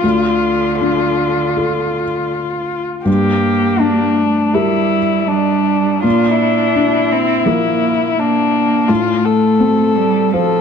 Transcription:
Already playing: F4
0.02 D2 D3
0.81 D4
1.56 F4 A4
3.05 G2 A#3 G4
3.80 D4
4.17 A3
4.54 G3 E4 G4 A#4
5.28 G3 D4
6.04 A#2 D4 F4
6.41 E4
6.76 D4
7.11 C4
7.46 F3 A#3 A#4
8.19 A#3 D4
8.88 A2 A3 F4
9.25 A4
9.60 C4
9.96 G3
10.32 F3 A4 C5 F5

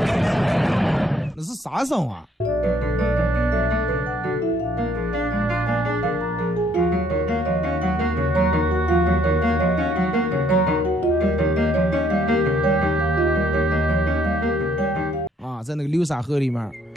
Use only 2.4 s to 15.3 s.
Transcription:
Already playing: F#4 E5
2.45 B1 D4 D5
2.63 F#3 B4
2.81 D3 A4
2.99 A3 B4 D5
3.16 E3 C#5
3.35 B3 D5
3.52 F#3 A4 E5
3.70 A3 A4
3.88 C#3 B4
4.06 F#5
4.24 D3 F#4 A4
4.42 E4 E5
4.60 A#1 D4 F5
4.77 A#3 A#4 F5
4.95 F3 G#4
5.13 D4 F5
5.31 G#3 D5
5.49 F4 F5
5.66 A#3 D5 G#5
5.85 D4 G#4
6.03 D3 A#4 F5
6.21 A#5
6.38 F3 G#4 A#4
6.56 G#4 G#5
6.74 D#2 F3 F4 F#4 F5
6.92 F#3 C#5
7.10 D#3 A#4 C#5
7.28 A#3 F5
7.45 F3 C#5 D#5
7.63 C#4 D#4 F5
7.82 F#3 F#5
7.99 A#3 A#4
8.17 C#3 C#5
8.35 F#3 C#5 A#5
8.53 D#3 A#4
8.71 F#4 F#5
8.88 F3 F4 F5
9.06 F#3 C#5
9.24 D#3 A#4 C#5
9.42 A#3 F5
9.60 F3 C#5 D#5
9.77 C#4 D#4 F5
9.95 F#3 F#5
10.13 A#3 A#4
10.31 C#3 C#5
10.49 F#3 C#5 A#5
10.67 D#3 A#4
10.85 F#4 F#5
11.02 D#2 F4 G4 D#5
11.21 G3 A#4
11.38 D#3 G4 C#5
11.56 A#3 D#5
11.74 F3 C#5
11.92 C#4 D#4 D#5
12.10 G3 F5
12.28 A#3 G4 A#4
12.46 C#3 A#4
12.63 G3 C#5 G5
12.81 D#3 G4
12.99 G4 F5
13.17 F4 D#5
13.35 G3 A#4
13.53 D#3 G4 C#5
13.71 A#3 D#5
13.89 F3 C#5
14.06 C#4 D#4 D#5
14.24 G3 F5
14.42 A#3 G4 A#4
14.60 C#3 A#4
14.78 G3 C#5 G5
14.96 D#3 G4
15.13 G4 F5

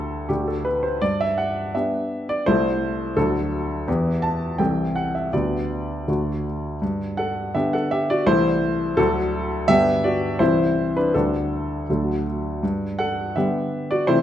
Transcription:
Already playing: D2 G3 D4 G4 A4
0.29 D2 A3 D4 F#4 G4
0.48 A4
0.65 B4
0.83 C5
1.02 G2 D5
1.21 E5
1.38 F#5
1.75 B3 D4 G4 E5
2.29 D5
2.46 C2 A3 E4 A4 C5
3.16 D2 F#3 D4 A4
3.88 E2 E3 B3 G4
4.22 A5
4.58 C2 E3 C4 A4 G5
4.96 F#5
5.15 E5
5.33 D2 D3 B3 G4 D5
6.08 D2 D3 A3 F#4
6.82 G2
7.17 A4 F#5
7.55 D3 B3 D4 G4 E5
7.73 A4 F#5
7.91 G4 E5
8.10 F#4 D5
8.26 C2 E3 A3 E4 C5
8.97 D2 D3 F#3 A3 D4 A4
9.68 G2 D3 G3 B3 G4 E5
10.04 F#4 D5
10.39 C2 E3 G3 C4 E4 C5
10.97 D4 B4
11.14 D2 D3 G3 D4 A4
11.90 D2 D3 F#3 A3
12.63 G2
12.99 A4 F#5
13.36 D3 G3 B3 G4 E5
13.91 F#4 D5
14.07 C3 E3 A3 E4 C5

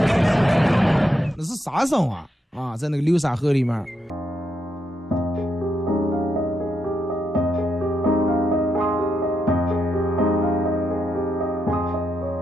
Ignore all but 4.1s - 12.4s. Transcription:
Already playing: F2 G#3 C4 D#4 F4 G#5 C6 D#6
5.11 F2 D#5
5.37 G#4
5.61 G4
5.87 G#3 C#4 D#4 D#5
6.12 F5
6.36 D#5
6.60 G#4
6.84 G4
7.10 D#5
7.35 F2 D#5
7.58 G#4
7.81 G4
8.04 G#3 C4 D#4 D#5
8.28 F5
8.51 D#5
8.75 G#4 G#5 C6
8.81 D#6
8.99 G4
9.22 D#5
9.47 F2 D#5
9.71 G#4
9.93 G4
10.18 G#3 C4 D#4 D#5
10.42 F5
10.65 D#5
10.91 G#4
11.15 G4
11.41 D#5
11.67 F2 G#4 G#5 C6
11.73 D#6
11.94 D#5
12.21 C#5

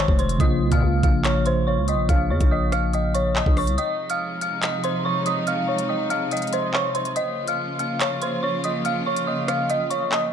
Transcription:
Already playing: D#3 G#3 F4
0.00 C#5 C#6
0.08 F1, kick
0.19 C5 C6, closed hi-hat
0.29 closed hi-hat
0.38 A#1 C#3 A#3 F4 D#5 D#6, kick, closed hi-hat
0.61 C2
0.71 A#2 F5 F6, kick, closed hi-hat
0.82 C#2
1.03 A#1 F5 F6, kick, closed hi-hat
1.24 C#5 C#6, clap, closed hi-hat
1.46 C5 C6, closed hi-hat
1.67 C#5 C#6
1.77 C#2
1.88 D#5 D#6, closed hi-hat
1.93 A#1
2.09 A#1 F5 F6, kick, closed hi-hat
2.30 F2 C#5 C#6
2.40 A#1, kick, closed hi-hat
2.51 D#5 D#6
2.72 F5 F6, cross-stick, closed hi-hat
2.93 D#5 D#6, closed hi-hat
3.14 C#5 C#6, closed hi-hat
3.36 D#5 D#6, clap
3.46 A#1, kick
3.57 C#5 C#6, cross-stick, open hi-hat
3.67 C2, closed hi-hat
3.78 C3 F3 G#3 D#4 D#5 D#6, closed hi-hat
4.10 F5 F6, closed hi-hat
4.41 F5 F6, closed hi-hat
4.62 D#5 D#6, clap, closed hi-hat
4.84 C5 C6, closed hi-hat
5.05 C#5 C#6
5.26 D#5 D#6, closed hi-hat
5.47 F5 F6, closed hi-hat
5.68 C#5 C#6
5.78 closed hi-hat
5.89 D#5 D#6
6.10 F5 F6, closed hi-hat
6.31 D#5 D#6, closed hi-hat
6.37 closed hi-hat
6.42 closed hi-hat
6.47 closed hi-hat
6.53 C5 C6, closed hi-hat
6.74 C#5 C#6, clap
6.95 C5 C6, closed hi-hat
7.05 closed hi-hat
7.16 C#3 F3 A#3 F4 D#5 D#6, closed hi-hat
7.47 F5 F6, closed hi-hat
7.79 F5 F6, closed hi-hat
8.00 C#5 C#6, clap, closed hi-hat
8.22 C5 C6, closed hi-hat
8.43 C#5 C#6
8.64 D#5 D#6, closed hi-hat
8.85 F5 F6, closed hi-hat
9.06 C#5 C#6
9.17 closed hi-hat
9.27 D#5 D#6
9.48 F5 F6, cross-stick, closed hi-hat
9.70 D#5 D#6, closed hi-hat
9.90 C#5 C#6, closed hi-hat
10.12 D#5 D#6, clap

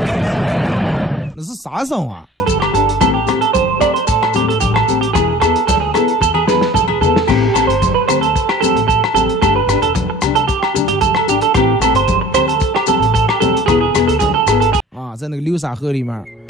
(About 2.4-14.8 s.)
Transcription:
2.46 G1 A4, kick, closed hi-hat, high conga, maracas
2.60 G4, cross-stick, low agogo
2.73 G1 D4 G4 A4, closed hi-hat, muted conga, maracas
2.89 closed hi-hat
3.00 A1 E3 A3 C4 G4 A4, kick, cross-stick, closed hi-hat, low agogo, maracas
3.14 G4
3.26 A2 A3 C4 G4, cross-stick, closed hi-hat, muted conga, low agogo, maracas
3.41 A4, closed hi-hat
3.53 G1 C5, kick, closed hi-hat, high conga, maracas
3.80 A3 C4 G4 D5, kick, cross-stick, closed hi-hat, low agogo, maracas
3.94 C5, closed hi-hat
4.07 A2 A4, kick, closed hi-hat, muted conga, maracas
4.23 cross-stick, low agogo
4.34 A3 C4 G4, closed hi-hat, high conga, maracas
4.48 A4, closed hi-hat
4.60 A1 G4, kick, closed hi-hat, high conga, maracas
4.74 A4, cross-stick, low agogo
4.88 A1 A3 C4 G4, closed hi-hat, muted conga, maracas
5.01 G4, closed hi-hat
5.13 E1 E3 E4 G#4, muted nylon-string guitar stroke, kick, cross-stick, closed hi-hat, muted conga, low agogo, maracas
5.18 G#4
5.40 E2 E4 G#4 A4, cross-stick, closed hi-hat, muted conga, low agogo, maracas
5.45 B3
5.56 closed hi-hat
5.67 D2 A4, kick, closed hi-hat, high conga, maracas
5.80 G#4
5.94 B3 E4 G#4 A4, cross-stick, closed hi-hat, low agogo, maracas
6.08 closed hi-hat
6.20 E2 A4, kick, high tom, muted conga, maracas
6.34 G#4, high tom, low agogo
6.47 B3 E4 G#4 B4, snare, high conga, maracas
6.61 snare
6.74 E1 A4, kick, mid tom, high conga, maracas
6.88 G#4, mid tom, low agogo
7.00 E2 E4 G#4 A4, floor tom, muted conga, low conga, maracas
7.05 B3
7.16 snare
7.27 A1 E3 A3 C4 G4, kick, cross-stick, crash, muted conga, low agogo, maracas
7.54 A1 C4 G4 A4, cross-stick, closed hi-hat, muted conga, low agogo, maracas
7.58 A3
7.67 G1 C5, closed hi-hat, maracas
7.82 kick, closed hi-hat, high conga, maracas
7.94 B4
8.08 D2 C4 G4 C5, cross-stick, closed hi-hat, low agogo, maracas
8.12 A3
8.21 A4, closed hi-hat, maracas
8.36 kick, closed hi-hat, muted conga, maracas
8.49 G4, cross-stick, low agogo
8.61 C4 G4 A4, closed hi-hat, high conga, maracas
8.66 A3
8.75 A1, closed hi-hat
8.88 A4, kick, closed hi-hat, maracas
9.04 cross-stick, low agogo
9.14 A1 A3 C4 G4 A4, closed hi-hat, muted conga, high conga, maracas
9.29 closed hi-hat
9.42 G1 A3 D4 G4 A4, kick, cross-stick, closed hi-hat, muted conga, low agogo, maracas
9.56 B4
9.67 G1 G4, cross-stick, closed hi-hat, muted conga, low agogo, maracas
9.72 D4
9.81 E1 A4, closed hi-hat, maracas
9.95 muted clean electric guitar stroke, kick, closed hi-hat, high conga, maracas
10.10 muted clean electric guitar stroke
10.21 C2 G4, cross-stick, closed hi-hat, low agogo, maracas
10.26 D4
10.35 A4, closed hi-hat, maracas
10.48 G4, kick, closed hi-hat, muted conga, maracas
10.63 cross-stick, low agogo
10.74 D4 G4, muted clean electric guitar stroke, closed hi-hat, high conga, low conga, maracas
10.88 G1 G4, closed hi-hat
11.01 A4, kick, closed hi-hat, high conga, maracas
11.15 cross-stick, low agogo
11.27 G#1 D4 G4, closed hi-hat, muted conga, maracas
11.41 A4, closed hi-hat
11.54 A1 E3 A3 C4 G4, kick, cross-stick, closed hi-hat, low agogo, maracas
11.79 A1 G4 A4, cross-stick, closed hi-hat, muted conga, maracas
11.84 A3 C4, low agogo
11.93 G1 C5, closed hi-hat, maracas
12.08 kick, closed hi-hat, high conga, maracas
12.21 muted clean electric guitar stroke
12.32 D2 C4 G4 C5, cross-stick, closed hi-hat, low agogo, maracas
12.38 A3
12.47 A4, closed hi-hat, maracas
12.60 kick, closed hi-hat, muted conga, maracas
12.75 G4, cross-stick, low agogo
12.86 C4 G4 A4, closed hi-hat, high conga, maracas
12.99 A1, closed hi-hat
13.14 A4, kick, closed hi-hat, maracas
13.28 G4, cross-stick, low agogo
13.40 B1 A3 C4 G4 A4, closed hi-hat, muted conga, high conga, maracas
13.57 closed hi-hat
13.66 E1 E3 B3 E4 G#4, kick, cross-stick, closed hi-hat, muted conga, low agogo, maracas
13.71 G#4
13.81 G#4
13.95 E1 B3 E4 G#4, cross-stick, closed hi-hat, muted conga, low agogo, maracas
14.08 D2 A4, closed hi-hat, maracas
14.19 G#4, kick, closed hi-hat, high conga, maracas
14.34 A4
14.46 G#1 E4 G#4, cross-stick, closed hi-hat, low agogo, maracas
14.51 B3
14.60 A4, closed hi-hat, maracas
14.73 G#4, kick, closed hi-hat, maracas
14.77 muted conga

